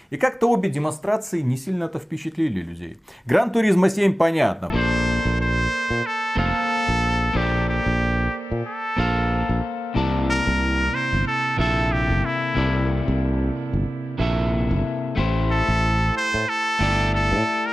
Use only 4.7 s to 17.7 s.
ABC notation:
X:1
M:4/4
L:1/16
Q:"Swing 16ths" 1/4=92
K:Cmix
V:1 name="Muted trumpet"
c4 c4 A2 A6 | G2 G4 z2 A6 z2 | z2 B4 c2 A2 A2 G2 E2- | E2 z12 z2 |
z2 A4 c2 A4 A3 B |]
V:2 name="Clean electric guitar"
[B,Acd]8- [B,Acd]2 [B,Acf]6 | [B,Acd]8- [B,Acd]2 [B,Acf]6 | [C,B,Eda]8- [C,B,Eda]2 [C,B,EAe]6 | [C,B,EAd]8- [C,B,EAd]2 [C,B,EAe]6 |
[A,EGc]8- [A,EGc]2 [A,EGd]6 |]
V:3 name="Fretless electric bass" clef=bass
B,,,3 B,,,3 z B,, z2 F,,, z2 B,,,3 | B,,,3 B,,,3 z B,, z2 B,,,3 B,,, z2 | C,,3 C,,3 z G,,, z2 B,,,3 G,,, z2 | C,,3 C,,3 z G,,, z2 B,,,3 G,,, z2 |
A,,,3 A,,,3 z A,, z2 G,,,3 A,, z2 |]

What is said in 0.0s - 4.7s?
И как-то обе демонстрации не сильно-то впечатлили людей. Gran Turismo 7 понятно.